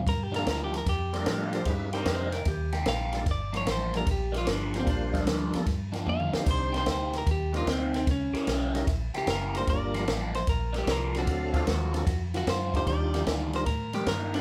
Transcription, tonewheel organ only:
X:1
M:4/4
L:1/8
Q:"Swing" 1/4=150
K:Gm
V:1 name="Tonewheel organ"
z [G,B,DFA] z3 [G,DFAB]3 | [_A,^CE=E=B] [G,=CD_E_B]2 z4 [G,B,DF=A] | z3 [G,B,DFA] z3 [G,B,DFc]- | [G,B,DFc]2 z [G,B,DFA] z3 [G,CDEc]- |
[G,CDEc]2 z3 [G,CDEB] z2 | z3 [G,^CE=E^A] z3 [G,^A,DFA]- | [G,^A,DF^A]2 z4 z [^F,CD=A=f]- | [^F,CDA=f]2 z [^F,CD^EA] z3 [G,D_E^EG]- |
[G,DE^EG]2 z [G,D_EFB] z3 [^F,CD=FA] |]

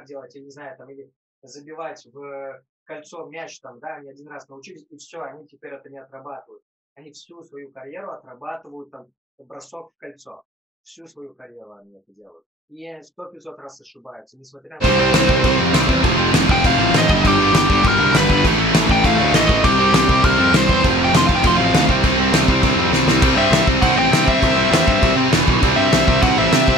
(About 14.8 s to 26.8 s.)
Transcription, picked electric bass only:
X:1
M:4/4
L:1/8
Q:1/4=200
K:C
V:1 name="Picked electric bass" clef=bass
C,,2 C,, C,, C,, F,, C,, E,, | F,,,2 F,,, F,,, F,,, A,,, A,,, G,,, | G,,,2 G,,, G,,, G,,, C,, G,,, G,,, | A,,,2 A,,, A,,, A,,, D,, A,,, A,,, |
C,,2 C,, C,, C,, F,, C,, E,, | F,,,2 F,,, F,,, F,,, A,,, D,, C,, | C,,2 C,, C,, C,, F,, C,, C,, | [K:Clyd] C,, G,, C,, C,, C,, A,,, C,2 |
C,,2 E,, G,, C,, C, E,,, B,,, | C,, G,, C,, C,, C,, A,,, C,2 |]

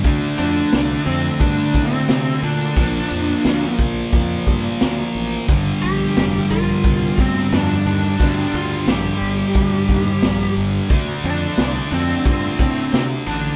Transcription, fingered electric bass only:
X:1
M:4/4
L:1/8
Q:1/4=88
K:Gm
V:1 name="Fingered electric bass" clef=bass
D,, F,, C,, F,, G,, A,, C, B,, | B,,, F,, D,, B,,, F,, G,, D,, A,,, | G,,, B,,, F,,, B,,, C,, D,, F,, E,, | D,, D,, B,,, G,,, D,, E,, B,,, G,,, |
D,, F,, C,, F,, G,, A,, C, A,,, |]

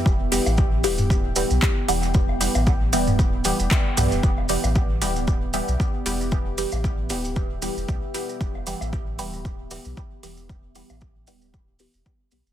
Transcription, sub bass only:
X:1
M:4/4
L:1/16
Q:"Swing 16ths" 1/4=115
K:Em
V:1 name="Sub bass" clef=bass
E,,,2 z A,,,3 D,,,4 z B,,, z2 E,,,2- | E,,,2 z A,,,3 D,,,4 z E,,, z2 B,,, E,,, | E,,,2 z A,,,3 D,,,4 z B,,, z2 E,,,2- | E,,,2 z A,,,3 D,,,4 z E,,, B,,, z3 |
E,,,2 z A,,,3 D,,,4 z B,,, z2 E,,,2- | E,,,2 z A,,,3 D,,,4 z E,,, z2 B,,, E,,, |]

